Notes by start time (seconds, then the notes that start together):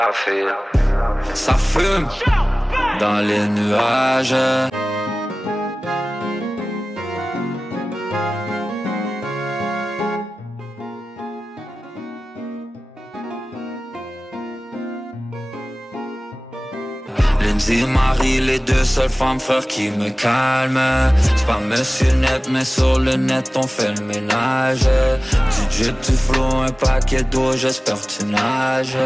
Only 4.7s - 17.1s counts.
4.70 G#2 G#3 D#4 C5
5.06 D#3 G#3 C4 D#4 G#4
5.29 F#3 A#4
5.44 D#3 G#3 C4 D#4 G#4
5.83 C#3 F3 F4 G#4
6.02 G#3 C5
6.20 F3 G#3 C4 C#4 F4 C5
6.40 A#3 C#5
6.57 F3 G#3 C4 C#4 F4 C5
6.96 F#2 F#3 F4 A#4
7.16 D#3 F#4
7.33 C#3 F#3 A#3 C#4 F4 F#4
7.54 D#3 F#4
7.70 F3 F#3 A#3 C#4 F4 F#4
7.75 G#4
7.92 F#3 A#4
8.10 G#2 F3 F4 G#4
8.31 G#3 C5
8.46 F3 G#3 C#4 F4 G#4 C5
8.69 A#3 C#5
8.84 F#3 G#3 C4 D#4 F#4 C5
9.05 G#3 C5
9.22 C#3 G#3 F4 C#5
9.60 F3 G#3 C#4 F4 G#4
9.98 F3 G#3 C#4 F4 G#4
10.38 A#2
10.59 G#4 C5
10.77 A#3 C#4 F4 G#4 A#4
11.16 A#3 C#4 F4 G#4
11.57 D#3 D#4 F#4
11.66 C#4 F4
11.74 D#4 F#4
11.82 C#4 F4
11.95 A#3 C#4 D#4 F#4
12.35 A#3 C#4 D#4 F#4
12.75 C3
12.96 D#4 F#4
13.13 A#3 C4 D#4 F#4 G#4
13.23 F#4 A#4
13.29 F4 G#4
13.52 A#3 C4 D#4 F#4 A#4
13.93 F2 F4 C5
14.32 A#3 C4 D#4 F4 A#4
14.72 A#3 C4 D#4 F4
15.13 A#2
15.32 A#4 C#5
15.52 A#3 C#4 F4 G#4 C5
15.92 A#3 C#4 F4 G#4 A#4
16.32 C3
16.53 A#4 D5
16.71 A#3 C4 E4 G4 C5
17.02 C5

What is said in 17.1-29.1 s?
Lindsay, Marie, les deux seules femmes frères qui me calment C'est pas Monsieur Net, mais sur le net on fait le ménage Du drip, du flow, un paquet d'eau, j'espère tu nages